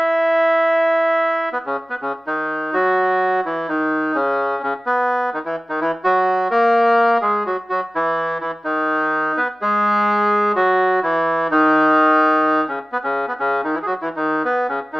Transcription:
0.00 1.49 E4 medium
0.00 1.49 E5 medium
1.53 1.58 B3 medium
1.53 1.59 B4 medium
1.66 1.76 C#3 medium
1.66 1.77 C#4 medium
1.90 1.95 B3 medium
1.90 1.95 B4 medium
2.02 2.12 C#3 medium
2.02 2.12 C#4 medium
2.26 2.70 D#3 medium
2.26 2.75 D#4 medium
2.73 3.41 F#3 medium
2.73 3.41 F#4 medium
3.45 3.67 E3 medium
3.45 3.69 E4 medium
3.69 4.12 D#3 medium
3.69 4.17 D#4 medium
4.15 4.59 C#3 medium
4.15 4.62 C#4 medium
4.63 4.73 C#3 medium
4.63 4.74 C#4 medium
4.86 5.30 B3 medium
4.86 5.30 B4 medium
5.34 5.39 D#3 medium
5.34 5.39 D#4 medium
5.45 5.56 E3 medium
5.45 5.56 E4 medium
5.69 5.80 D#3 medium
5.69 5.80 D#4 medium
5.81 5.92 E3 medium
5.81 5.91 E4 medium
6.04 6.48 F#3 medium
6.04 6.48 F#4 medium
6.51 7.18 A#3 medium
6.51 7.17 A#4 loud
7.21 7.44 G#3 medium
7.21 7.43 G#4 medium
7.46 7.57 F#3 medium
7.46 7.57 F#4 medium
7.70 7.81 F#3 medium
7.70 7.80 F#4 medium
7.95 8.38 E3 medium
7.95 8.38 E4 medium
8.41 8.52 E3 medium
8.41 8.51 E4 medium
8.64 9.32 D#3 medium
8.64 9.38 D#4 medium
9.37 9.48 B3 medium
9.37 9.47 B4 medium
9.61 10.52 G#3 medium
9.61 10.52 G#4 loud
10.56 11.00 F#3 medium
10.56 11.00 F#4 loud
11.03 11.48 E3 medium
11.03 11.47 E4 loud
11.51 12.65 D#3 medium
11.51 12.65 D#4 loud
12.68 12.79 C#3 medium
12.68 12.79 C#4 medium
12.92 12.97 B3 medium
12.92 12.98 B4 medium
13.04 13.26 C#3 medium
13.04 13.26 C#4 medium
13.28 13.33 B3 medium
13.28 13.34 B4 medium
13.39 13.62 C#3 medium
13.39 13.61 C#4 medium
13.64 13.75 D#3 medium
13.64 13.75 D#4 medium
13.75 13.79 E3 medium
13.75 13.78 E4 medium
13.82 13.86 G#4 medium
13.86 13.94 F#3 medium
13.86 13.93 F#4 medium
14.01 14.09 E3 medium
14.01 14.09 E4 medium
14.16 14.43 D#3 medium
14.16 14.42 D#4 medium
14.45 14.67 B3 medium
14.45 14.67 B4 medium
14.69 14.80 C#3 medium
14.69 14.80 C#4 medium
14.93 15.00 D#3 medium
14.93 15.00 D#4 medium

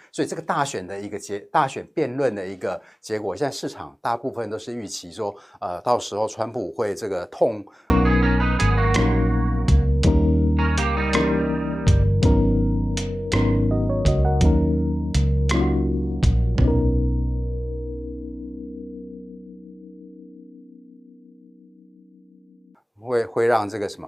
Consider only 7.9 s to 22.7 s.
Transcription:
7.90 8.55 B1 loud
7.90 8.76 F#3 medium
7.90 8.04 A#3 medium
7.90 8.77 B3 medium
7.90 8.77 C#4 medium
7.90 8.78 D#4 medium
7.90 8.04 F#4 medium
7.90 8.78 A#4 medium
8.05 8.22 B3 medium
8.05 8.22 G#4 medium
8.22 8.40 C#4 medium
8.22 8.40 A#4 medium
8.40 8.58 D#4 medium
8.40 8.58 B4 medium
8.59 8.93 G#1 medium
8.59 8.76 B3 medium
8.59 8.76 G#4 medium
8.59 closed hi-hat medium
8.77 9.82 A#3 soft
8.77 9.82 F#4 medium
8.94 9.65 A#1 medium
8.94 9.85 F#3 medium
8.94 9.85 A#3 medium
8.94 9.86 C#4 medium
8.94 9.87 D#4 medium
8.94 cross-stick loud
8.94 closed hi-hat medium
8.99 9.87 A#4 medium
9.68 10.01 C#2 medium
9.68 kick medium
9.68 closed hi-hat medium
10.03 10.80 D#2 medium
10.03 10.94 G3 medium
10.03 10.95 A#3 medium
10.03 10.95 C#4 medium
10.03 10.95 D#4 medium
10.03 kick medium
10.03 closed hi-hat medium
10.07 10.96 A#4 medium
10.59 10.76 C#4 soft
10.59 10.76 A#4 medium
10.78 11.83 C#2 medium
10.78 10.95 A#3 medium
10.78 10.95 G4 medium
10.78 closed hi-hat medium
10.97 12.02 G3 medium
10.97 12.01 D#4 medium
11.13 11.20 E3 medium
11.13 12.04 A#3 medium
11.13 12.04 C#4 medium
11.13 12.04 D#4 medium
11.13 12.05 A#4 medium
11.13 cross-stick medium
11.13 closed hi-hat medium
11.20 12.07 G3 medium
11.87 12.20 G1 medium
11.87 kick medium
11.87 closed hi-hat medium
12.22 12.97 G#1 medium
12.22 13.12 F#3 medium
12.22 13.12 B3 medium
12.22 13.13 C#4 medium
12.22 13.14 D#4 medium
12.22 13.14 A#4 medium
12.22 kick medium
12.22 closed hi-hat medium
12.97 13.29 F#1 medium
12.97 closed hi-hat medium
13.32 14.01 G#1 medium
13.32 14.22 F#3 medium
13.32 14.22 B3 medium
13.32 14.22 C#4 medium
13.32 14.23 D#4 medium
13.32 13.70 A#4 medium
13.32 cross-stick medium
13.32 closed hi-hat medium
13.71 13.87 F#4 soft
13.71 13.87 D#5 soft
13.89 14.05 C#5 medium
14.05 14.42 C#2 medium
14.05 14.24 F#4 soft
14.05 14.24 D#5 medium
14.05 kick medium
14.05 closed hi-hat medium
14.25 14.44 A#4 soft
14.25 14.58 F#5 medium
14.41 15.10 D#2 medium
14.41 15.31 F#3 medium
14.41 15.32 A#3 medium
14.41 15.32 C#4 medium
14.41 15.32 D#4 medium
14.41 kick medium
14.41 closed hi-hat medium
14.45 15.33 A#4 medium
15.14 16.19 C#2 medium
15.14 closed hi-hat medium
15.49 16.40 F#3 medium
15.49 16.41 A#3 medium
15.49 16.41 C#4 medium
15.49 cross-stick medium
15.49 closed hi-hat soft
15.54 16.42 D#4 medium
15.54 15.59 F4 medium
15.61 16.45 F#4 medium
16.23 16.56 A#1 medium
16.23 kick medium
16.23 closed hi-hat medium
16.55 21.24 B1 medium
16.55 21.20 F#3 medium
16.55 21.23 B3 soft
16.55 kick medium
16.55 floor tom medium
16.62 21.27 C#4 soft
16.62 21.29 D#4 medium
16.68 21.33 A#4 medium

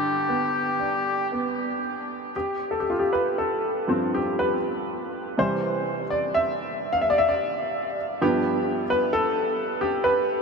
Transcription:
0.00 2.31 G2 medium
0.00 1.80 D3 soft
0.00 1.28 G4 medium
0.29 1.31 B3 soft
0.79 2.31 D4 soft
1.32 2.32 B3 soft
2.36 2.74 G4 medium
2.71 2.81 A4 medium
2.80 2.90 G4 medium
2.90 3.00 F4 medium
2.99 3.09 G4 soft
3.13 3.38 B4 medium
3.38 4.16 A4 medium
3.87 4.55 G2 soft
3.87 4.55 F3 soft
3.87 4.55 C4 soft
4.14 4.37 G4 medium
4.39 5.41 B4 medium
5.37 6.02 C3 soft
5.37 6.02 E3 soft
5.37 6.02 G3 medium
5.37 6.13 C5 medium
6.10 6.35 D5 medium
6.34 6.96 E5 medium
6.93 7.02 F5 medium
7.01 7.11 E5 medium
7.10 7.19 D5 medium
7.18 7.28 E5 medium
7.29 7.95 D5 medium
8.21 8.82 G2 medium
8.21 8.82 F3 soft
8.21 8.82 B3 medium
8.21 8.92 G4 medium
8.90 9.14 B4 medium
9.13 9.85 A4 medium
9.81 10.06 G4 medium
10.04 10.41 B4 medium

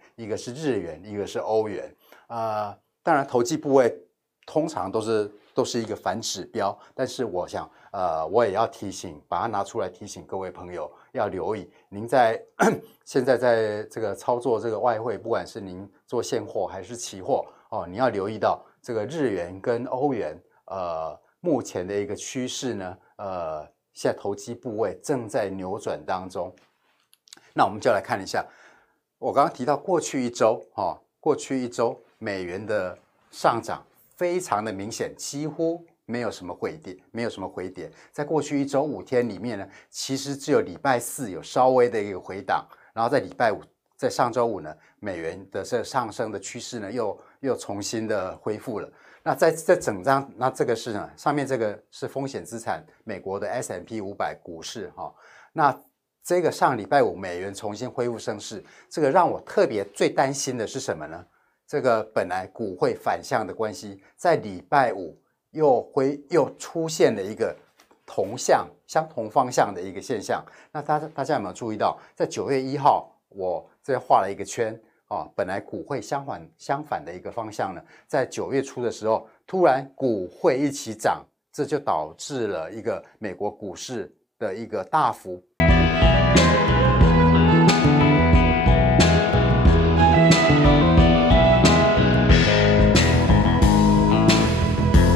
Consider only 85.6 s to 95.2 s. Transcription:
85.60 85.84 E2 medium
85.60 87.02 E2 medium
85.60 86.01 E3 medium
85.60 86.34 G#3 medium
85.60 88.00 E4 medium
85.69 87.68 B3 medium
85.69 85.79 D5 loud
85.69 kick loud
85.69 ride loud
85.93 86.13 E5 medium
86.02 86.33 B1 medium
86.02 86.68 E3 medium
86.02 kick medium
86.02 ride medium
86.02 high conga medium
86.15 86.36 D5 medium
86.34 86.51 E2 loud
86.34 89.00 G#3 medium
86.34 86.58 C5 loud
86.34 snare loud
86.34 ride loud
86.59 86.80 B4 medium
86.68 87.00 B1 loud
86.68 87.34 E3 medium
86.68 ride medium
86.68 low conga medium
86.80 87.02 C5 medium
86.85 high conga medium
87.01 87.48 E2 loud
87.01 89.66 E2 medium
87.01 87.42 B4 loud
87.01 kick loud
87.01 ride loud
87.35 88.67 E3 medium
87.35 ride medium
87.46 87.68 A4 medium
87.52 87.67 E3 medium
87.67 88.35 B3 medium
87.67 87.90 G#4 medium
87.67 snare loud
87.67 ride medium
87.84 88.15 D3 loud
87.84 high conga medium
87.91 88.11 A4 medium
88.00 90.64 E4 medium
88.00 ride medium
88.00 low conga medium
88.11 88.44 B4 medium
88.18 88.49 E2 medium
88.33 90.00 B3 medium
88.33 kick loud
88.33 ride medium
88.66 88.98 B1 medium
88.66 89.32 E3 medium
88.66 kick medium
88.66 ride medium
88.99 89.16 E2 loud
88.99 90.65 G#3 medium
88.99 snare loud
88.99 ride loud
89.32 89.64 B1 medium
89.32 89.98 E3 medium
89.32 ride medium
89.32 low conga medium
89.50 high conga medium
89.65 90.13 E2 loud
89.65 91.32 E2 medium
89.65 kick loud
89.65 ride loud
89.98 91.29 E3 medium
89.98 90.14 G#5 loud
89.98 ride medium
89.98 low conga medium
90.14 90.31 E3 medium
90.14 90.65 E5 loud
90.30 90.96 B3 medium
90.30 snare loud
90.30 ride loud
90.49 90.80 D3 loud
90.49 high conga medium
90.64 92.30 E4 medium
90.64 90.81 D5 medium
90.64 kick medium
90.64 ride medium
90.64 low conga medium
90.82 91.14 E2 medium
90.82 90.98 C5 medium
90.97 92.30 B3 medium
90.97 91.31 D5 medium
90.97 kick loud
90.97 ride loud
90.97 low conga medium
91.30 91.62 B1 medium
91.30 91.96 E3 medium
91.30 91.63 E5 loud
91.30 kick medium
91.30 ride medium
91.30 high conga medium
91.64 91.80 E2 loud
91.64 92.30 G#3 medium
91.64 91.95 E5 medium
91.64 snare loud
91.64 ride loud
91.64 high conga medium
91.81 high conga medium
91.97 92.28 B1 medium
91.97 92.30 E3 medium
91.97 ride medium
91.97 low conga medium
92.14 high conga medium
92.29 92.45 E1 medium
92.29 92.46 E2 loud
92.29 95.16 G#3 medium
92.29 95.16 E4 medium
92.29 95.16 B4 medium
92.29 kick loud
92.29 crash loud
92.45 92.92 G#1 medium
92.45 92.95 G#2 loud
92.79 kick medium
92.94 93.26 E1 medium
92.94 93.28 E2 loud
92.94 snare loud
92.94 open hi-hat medium
93.14 high conga medium
93.29 93.44 G#1 loud
93.29 93.45 G#2 medium
93.29 kick medium
93.29 low conga medium
93.45 93.61 E1 medium
93.45 93.61 E2 medium
93.62 94.08 G#1 medium
93.62 94.11 G#2 loud
93.62 kick loud
93.62 open hi-hat medium
93.97 high conga medium
94.11 94.42 A1 medium
94.11 94.44 A2 loud
94.28 snare loud
94.28 open hi-hat medium
94.44 94.75 E1 medium
94.44 94.71 E2 medium
94.62 low conga medium
94.78 94.93 E1 medium
94.78 94.94 E2 medium
94.78 high conga medium
94.94 95.16 F1 medium
94.94 95.16 F2 loud
94.94 kick loud
94.94 open hi-hat medium

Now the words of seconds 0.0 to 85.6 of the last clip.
一个是日元，一个是欧元。啊、当然投机部位通常都是都是一个反指标，但是我想，呃，我也要提醒，把它拿出来提醒各位朋友要留意。您在现在在这个操作这个外汇，不管是您做现货还是期货哦，你要留意到这个日元跟欧元，呃，目前的一个趋势呢，呃。现在投机部位正在扭转当中，那我们就来看一下。我刚刚提到过去一周，哈，过去一周美元的上涨非常的明显，几乎没有什么回跌，没有什么回跌。在过去一周五天里面呢，其实只有礼拜四有稍微的一个回档，然后在礼拜五，在上周五呢，美元的这上升的趋势呢，又又重新的恢复了。那在这整张，那这个是呢，上面这个是风险资产，美国的 S M P 五百股市哈。那这个上礼拜五美元重新恢复升势，这个让我特别最担心的是什么呢？这个本来股汇反向的关系，在礼拜五又会又出现了一个同向相同方向的一个现象。那大家大家有没有注意到，在九月一号，我这画了一个圈。啊、哦，本来股汇相反相反的一个方向呢，在九月初的时候，突然股汇一起涨，这就导致了一个美国股市的一个大幅